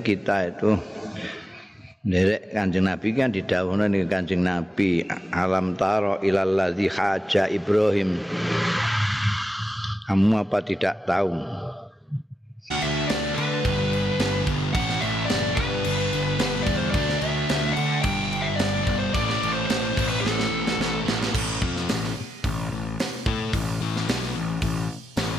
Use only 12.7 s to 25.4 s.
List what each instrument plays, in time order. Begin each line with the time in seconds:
Already playing: distorted electric guitar D3 A3 D4, lead electric guitar F#5
12.82 picked electric bass D2, lead electric guitar E5, crash
13.08 picked electric bass D2, lead electric guitar D5, snare, crash
13.34 distorted electric guitar D3 A3 D4, picked electric bass D3, lead electric guitar B4, crash
13.64 picked electric bass G1, distorted electric guitar G2 D3 G3, kick, crash
13.93 crash
14.19 picked electric bass G1, snare, crash
14.47 picked electric bass G1, distorted electric guitar G2 D3 G3, kick, crash
14.73 picked electric bass A1, distorted electric guitar A2 E3, lead electric guitar F#5, kick, crash
14.77 distorted electric guitar A3
14.89 snare
15.01 picked electric bass A1, lead electric guitar E5, crash
15.26 lead electric guitar D5, crash
15.30 picked electric bass F#1, snare
15.55 picked electric bass G1, distorted electric guitar G2, lead electric guitar B4, kick, crash
15.60 distorted electric guitar D3 G3
15.84 picked electric bass G1, crash
16.13 picked electric bass G1, crash
16.39 picked electric bass G1, distorted electric guitar G2 D3 G3, snare, crash
16.63 lead electric guitar D5, crash
16.67 picked electric bass E2, distorted electric guitar G2 D3 G3, kick
16.77 lead electric guitar C5
16.91 picked electric bass D2, distorted electric guitar D3, lead electric guitar D5, kick, crash
16.95 distorted electric guitar A3 D4
17.09 snare
17.18 picked electric bass D2, lead electric guitar E5, crash
17.49 picked electric bass D2, snare, crash
17.73 distorted electric guitar D4, lead electric guitar F#5, crash
17.77 picked electric bass D3, distorted electric guitar D3 A3
18.02 picked electric bass G1, distorted electric guitar G2 D3, lead electric guitar G5, kick, crash
18.07 distorted electric guitar G3
18.32 crash
18.42 lead electric guitar E5
18.56 lead electric guitar D5, crash
18.60 picked electric bass G1, snare
18.84 picked electric bass G1, lead electric guitar D5, kick, crash
18.88 distorted electric guitar G2 D3 G3
18.99 lead electric guitar C5
19.13 picked electric bass A1, distorted electric guitar A2 E3 A3, lead electric guitar D5, kick, crash
19.30 snare
19.43 picked electric bass A1, crash
19.53 lead electric guitar C5
19.66 picked electric bass A1, lead electric guitar C5, crash
19.70 snare
19.96 picked electric bass A1, distorted electric guitar A2 E3 A3, kick, crash
20.08 lead electric guitar B4
20.21 picked electric bass A1, lead electric guitar A4
20.26 snare
20.40 snare
20.51 picked electric bass A1
20.67 snare
20.79 picked electric bass A1, distorted electric guitar A2 E3 A3, snare
21.05 picked electric bass A1, distorted electric guitar A2 E3 A3, snare
21.23 snare
21.34 picked electric bass A1, distorted electric guitar A2 E3 A3, kick, crash
21.62 picked electric bass F2, distorted electric guitar F3 C4 F4, kick
21.76 snare
21.89 picked electric bass A1, distorted electric guitar A2 E3, snare, open hi-hat
22.04 snare
22.17 muted picked electric bass stroke, muted distorted electric guitar stroke
22.44 picked electric bass A1, distorted electric guitar A2 E3, kick, open hi-hat
22.71 picked electric bass A1, distorted electric guitar A2 E3
23.00 snare, open hi-hat
23.26 picked electric bass A2, distorted electric guitar A3 E4 A4, kick
23.53 picked electric bass A1, distorted electric guitar A2 E3, kick, open hi-hat
23.81 picked electric bass A1, distorted electric guitar A2 E3 A3
23.96 snare
24.09 picked electric bass B1, distorted electric guitar B2 F#3 B3, snare, open hi-hat
24.23 snare
24.35 picked electric bass A1, distorted electric guitar A2 E3
24.62 picked electric bass A1, distorted electric guitar A2 E3, kick, open hi-hat
25.17 picked electric bass A1, distorted electric guitar A2 E3 A3, snare, open hi-hat